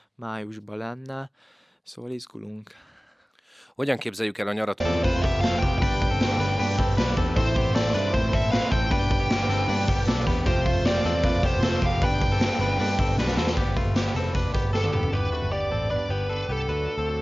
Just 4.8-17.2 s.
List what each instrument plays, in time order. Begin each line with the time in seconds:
Already playing: string section C3 F3 A3 F4, synth keys C4 F4 A4 C5, lead electric guitar D5
4.84 picked electric bass E2, twelve-string acoustic guitar C4 F4 A4, hi-hat pedal, open hi-hat
5.04 picked electric bass F2, twelve-string acoustic guitar F3 A3 C4 F4 A4, synth keys C4 F4 A4 C5, clean electric guitar B4, lead electric guitar C5, kick, hi-hat pedal, open hi-hat
5.22 picked electric bass F1, clean electric guitar B3 G4, twelve-string acoustic guitar C4 F4 A4, lead electric guitar E5, kick, hi-hat pedal, open hi-hat
5.41 picked electric bass F1, twelve-string acoustic guitar A3 C4 F4, synth keys C4 F4 A4 C5, lead electric guitar F5, snare, hi-hat pedal, open hi-hat
5.45 twelve-string acoustic guitar A4
5.60 picked electric bass F1, clean electric guitar B3 G4, twelve-string acoustic guitar A4, lead electric guitar G5, kick, hi-hat pedal, open hi-hat
5.64 twelve-string acoustic guitar C4 F4
5.79 picked electric bass G1, twelve-string acoustic guitar G3, synth keys B3 D4 G4 B4, lead electric guitar G5, kick, hi-hat pedal, open hi-hat
5.83 string section D3 G3 B3 G4, twelve-string acoustic guitar D4 G4 B4
6.01 twelve-string acoustic guitar D4 G4 B4, kick, hi-hat pedal, open hi-hat
6.11 clean electric guitar C4 A4
6.20 twelve-string acoustic guitar G3 D4 G4 B4, synth keys B3 D4 G4 B4, snare, hi-hat pedal, open hi-hat
6.39 picked electric bass G1, twelve-string acoustic guitar D4 G4 B4, hi-hat pedal, open hi-hat
6.59 picked electric bass G2, twelve-string acoustic guitar G3 D4 G4 B4, synth keys B3 D4 G4 B4, hi-hat pedal, open hi-hat
6.78 picked electric bass G1, clean electric guitar C4 A4, twelve-string acoustic guitar D4 G4 B4, kick, hi-hat pedal, open hi-hat
6.97 picked electric bass B1, twelve-string acoustic guitar G3 D4 G4 B4, synth keys B3 D4 G4 B4, snare, hi-hat pedal, open hi-hat
7.17 picked electric bass E2, clean electric guitar C4 A4, twelve-string acoustic guitar D4 G4 B4, kick, hi-hat pedal, open hi-hat
7.36 picked electric bass A1, twelve-string acoustic guitar A2 E3 A3 C4 E4 C5, string section C3 E3 A3 E4, synth keys C4 E4 A4 C5, clean electric guitar A4, lead electric guitar C5, kick, hi-hat pedal, open hi-hat
7.56 twelve-string acoustic guitar A3 C4 E4 C5, clean electric guitar B3 G4, kick, hi-hat pedal, open hi-hat
7.75 twelve-string acoustic guitar A3 C4 E4 C5, synth keys C4 E4 A4 C5, clean electric guitar A4, lead electric guitar D5, snare, hi-hat pedal, open hi-hat
7.94 picked electric bass G2, twelve-string acoustic guitar A3 C4 E4 C5, clean electric guitar D4 B4, lead electric guitar D5, hi-hat pedal, open hi-hat
8.14 picked electric bass A2, twelve-string acoustic guitar A2 E3 A3 C4 E4 C5, synth keys C4 E4 A4 D5, lead electric guitar C5, kick, hi-hat pedal, open hi-hat
8.33 picked electric bass A1, twelve-string acoustic guitar A3 C4 E4 C5, clean electric guitar A4, lead electric guitar E5, kick, hi-hat pedal, open hi-hat
8.51 twelve-string acoustic guitar A3 C4 E4 C5, synth keys C4 E4 A4 D5, clean electric guitar B4, lead electric guitar F5, snare, hi-hat pedal, open hi-hat
8.71 picked electric bass A1, twelve-string acoustic guitar A3 C4 E4 C5, clean electric guitar A4, lead electric guitar G5, kick, hi-hat pedal, open hi-hat
8.91 picked electric bass G1, string section D3 G3 B3 G4, twelve-string acoustic guitar G3 D4 G4 B4, synth keys B3 D4 G4 B4, lead electric guitar G5, kick, hi-hat pedal, open hi-hat
9.10 twelve-string acoustic guitar D4 G4 B4, kick, hi-hat pedal, open hi-hat
9.20 clean electric guitar B3 G4
9.29 twelve-string acoustic guitar G3 D4 G4 B4, synth keys B3 D4 G4 B4, snare, hi-hat pedal, open hi-hat
9.48 picked electric bass G1, clean electric guitar C4 A4, twelve-string acoustic guitar D4 G4 B4, hi-hat pedal, open hi-hat
9.68 picked electric bass G2, twelve-string acoustic guitar G3 D4 G4 B4, synth keys B3 D4 G4 B4, hi-hat pedal, open hi-hat
9.88 picked electric bass G1, clean electric guitar B3, twelve-string acoustic guitar D4 G4 B4, kick, hi-hat pedal, open hi-hat
10.06 picked electric bass B1, twelve-string acoustic guitar G3 D4 G4 B4, synth keys B3 D4 G4 D5, clean electric guitar A4, snare, hi-hat pedal, open hi-hat
10.26 picked electric bass E2, clean electric guitar B3, twelve-string acoustic guitar D4 G4 B4, kick, hi-hat pedal, open hi-hat
10.45 picked electric bass F1, string section C3 F3 A3 F4, twelve-string acoustic guitar F3 A3 C4 F4 A4, synth keys C4 F4 A4 C5, clean electric guitar G4, lead electric guitar C5, kick, hi-hat pedal, open hi-hat
10.65 clean electric guitar A3, twelve-string acoustic guitar C4 F4 A4, kick, hi-hat pedal, open hi-hat
10.84 twelve-string acoustic guitar A3 C4 F4 A4, synth keys C4 F4 A4 C5, clean electric guitar G4, lead electric guitar D5, snare, hi-hat pedal, open hi-hat
11.03 picked electric bass E2, twelve-string acoustic guitar C4 F4 A4, lead electric guitar D5, hi-hat pedal, open hi-hat
11.23 picked electric bass F2, twelve-string acoustic guitar F3 A3 C4 F4 A4, synth keys C4 F4 A4 C5, clean electric guitar B4, kick, hi-hat pedal, open hi-hat
11.43 picked electric bass F1, clean electric guitar B3 G4, twelve-string acoustic guitar C4 F4 A4, lead electric guitar C5, kick, hi-hat pedal, open hi-hat
11.62 picked electric bass F1, twelve-string acoustic guitar A3 C4 F4 A4, synth keys C4 F4 A4 C5, snare, hi-hat pedal, open hi-hat
11.82 picked electric bass F1, clean electric guitar B3 G4, twelve-string acoustic guitar C4 F4 A4, kick, hi-hat pedal, open hi-hat
11.86 lead electric guitar F5
12.02 picked electric bass G1, string section D3 G3 B3 G4, twelve-string acoustic guitar G3 D4 G4 B4, synth keys B3 D4 G4 B4, lead electric guitar G5, kick, hi-hat pedal, open hi-hat
12.21 twelve-string acoustic guitar D4 G4 B4, kick, hi-hat pedal, open hi-hat
12.32 clean electric guitar C4 A4
12.41 twelve-string acoustic guitar G3 D4 G4 B4, synth keys B3 D4 G4 B4, snare, hi-hat pedal, open hi-hat
12.59 picked electric bass G1, twelve-string acoustic guitar D4 G4 B4, hi-hat pedal, open hi-hat
12.79 picked electric bass G2, twelve-string acoustic guitar G3 D4 G4 B4, synth keys B3 D4 G4 A4, hi-hat pedal, open hi-hat
12.98 picked electric bass G1, clean electric guitar C4 A4, twelve-string acoustic guitar D4 G4 B4, kick, hi-hat pedal, open hi-hat
13.18 picked electric bass B1, twelve-string acoustic guitar G3 D4 G4 B4, synth keys B3 D4 G4 B4, snare
13.27 snare
13.37 picked electric bass E2, clean electric guitar C4 A4, twelve-string acoustic guitar D4 G4 B4, snare
13.47 snare
13.57 picked electric bass G1, twelve-string acoustic guitar G3 D4 G4 B4, clean electric guitar B3, kick, closed hi-hat
13.76 clean electric guitar A3 F4, twelve-string acoustic guitar D4 G4 B4, kick, closed hi-hat
13.85 picked electric bass G1
13.96 twelve-string acoustic guitar G3 D4 G4 B4, clean electric guitar B3, snare, closed hi-hat
14.15 picked electric bass F1, clean electric guitar C4 A4, twelve-string acoustic guitar D4 G4 B4, closed hi-hat
14.34 twelve-string acoustic guitar G3 D4 G4 B4, kick, closed hi-hat
14.54 picked electric bass G1, clean electric guitar B3, twelve-string acoustic guitar D4 G4 B4, kick, closed hi-hat
14.73 twelve-string acoustic guitar G3 D4 G4 B4, clean electric guitar A4, lead electric guitar A4, snare
14.84 high tom
14.93 picked electric bass F1, clean electric guitar B3, twelve-string acoustic guitar G4 B4, mid tom
15.03 floor tom
15.12 picked electric bass G1, twelve-string acoustic guitar G2 D3 G3 B3 D4 G4, string section D3 G3 B3 G4, lead electric guitar B4
15.32 twelve-string acoustic guitar G3 B3 D4 G4, clean electric guitar A3 F#4
15.42 picked electric bass G1
15.52 twelve-string acoustic guitar G3 B3 D4 G4, lead electric guitar D5
15.71 picked electric bass A1, twelve-string acoustic guitar G3 B3 D4, clean electric guitar C4 A4
15.91 twelve-string acoustic guitar G2 D3 G3 B3 D4 G4, clean electric guitar B4, lead electric guitar D5
16.09 picked electric bass G1, twelve-string acoustic guitar G3 B3 D4 G4, lead electric guitar B4
16.29 twelve-string acoustic guitar G3 B3 D4 G4, clean electric guitar A4
16.49 picked electric bass C2, twelve-string acoustic guitar G3 B3 D4 G4, lead electric guitar A4
16.69 picked electric bass D2, twelve-string acoustic guitar D3 F#3 A3 D4 F#4, string section F#3 A3 F#4, clean electric guitar B4
16.88 twelve-string acoustic guitar A3 D4 F#4
16.97 picked electric bass D2, clean electric guitar C4 A4
17.08 twelve-string acoustic guitar F#3 A3 D4 F#4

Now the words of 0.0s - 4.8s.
májusban lenne, szóval izgulunk. Hogyan képzeljük el a nyarat?